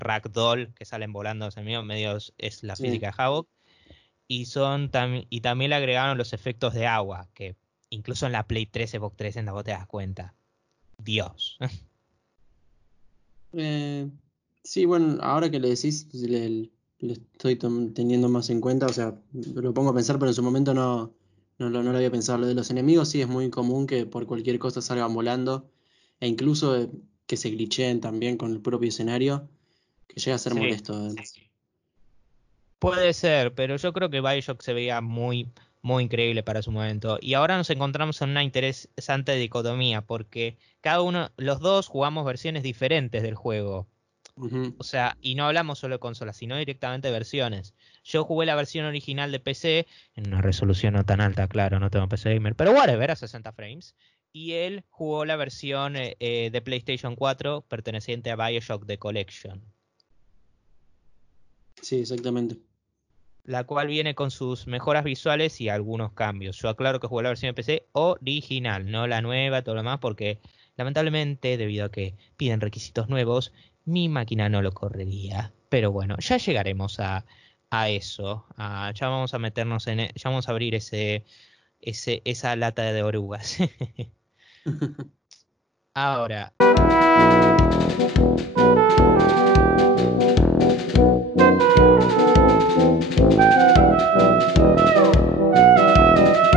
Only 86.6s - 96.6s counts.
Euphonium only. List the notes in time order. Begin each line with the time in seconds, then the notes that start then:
Already playing: B3
87.98 B3
88.17 B3
88.57 B3
88.98 B3
89.35 B3
89.75 B3
90.16 B3
90.57 B3
90.95 B3
91.35 B3
91.77 B3
92.16 B3
92.35 C4
92.75 C4
93.17 C4
93.55 C4
93.75 G3
94.14 G3
94.57 G3
94.95 G3
95.36 G3
95.76 G3
96.17 G3
96.53 F#3